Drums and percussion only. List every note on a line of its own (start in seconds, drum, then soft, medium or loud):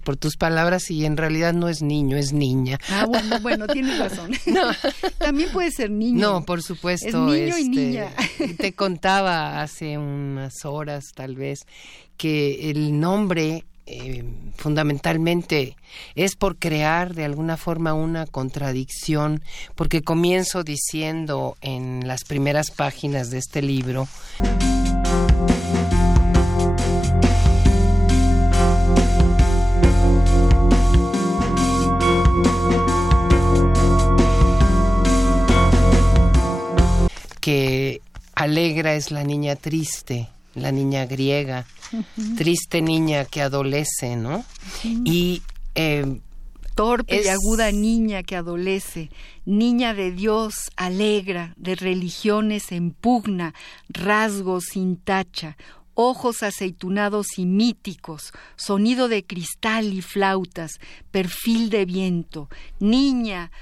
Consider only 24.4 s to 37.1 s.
24.43 snare soft
24.60 open hi-hat medium
24.85 closed hi-hat soft
25.05 open hi-hat medium
25.29 kick loud
25.48 snare loud
25.48 open hi-hat medium
25.74 snare medium
25.91 open hi-hat medium
26.16 kick loud
26.34 kick loud
26.34 open hi-hat medium
26.59 closed hi-hat soft
26.78 snare soft
26.78 open hi-hat medium
27.03 closed hi-hat soft
27.22 snare loud
27.22 open hi-hat medium
27.46 kick loud
27.65 kick medium
27.65 open hi-hat medium
28.09 open hi-hat medium
28.53 open hi-hat medium
28.96 snare loud
28.96 open hi-hat medium
29.20 kick loud
29.39 kick medium
29.39 open hi-hat medium
29.84 kick loud
29.84 open hi-hat medium
30.26 open hi-hat medium
30.51 kick medium
30.71 snare loud
30.71 open hi-hat medium
30.94 kick loud
31.14 open hi-hat medium
31.40 snare soft
31.57 open hi-hat medium
31.81 closed hi-hat soft
32.00 open hi-hat medium
32.25 kick loud
32.44 snare loud
32.44 open hi-hat medium
32.69 snare medium
32.88 open hi-hat medium
33.11 kick medium
33.30 kick medium
33.30 open hi-hat medium
33.55 closed hi-hat soft
33.75 snare soft
33.75 open hi-hat medium
33.99 closed hi-hat soft
34.18 snare loud
34.18 open hi-hat medium
34.41 kick medium
34.61 kick loud
34.61 open hi-hat medium
35.05 open hi-hat medium
35.48 snare loud
35.48 open hi-hat medium
35.72 snare loud
35.72 open hi-hat medium
35.92 snare loud
35.92 open hi-hat medium
36.16 kick loud
36.34 kick loud
36.34 open hi-hat medium
36.78 kick loud
36.78 open hi-hat medium
36.78 darbuka tek soft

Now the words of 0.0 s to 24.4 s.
por tus palabras y en realidad no es niño, es niña. Ah, bueno, bueno, tienes razón. No. También puede ser niño. No, por supuesto. Es niño y este, niña. Te contaba hace unas horas, tal vez, que el nombre eh, fundamentalmente es por crear de alguna forma una contradicción, porque comienzo diciendo en las primeras páginas de este libro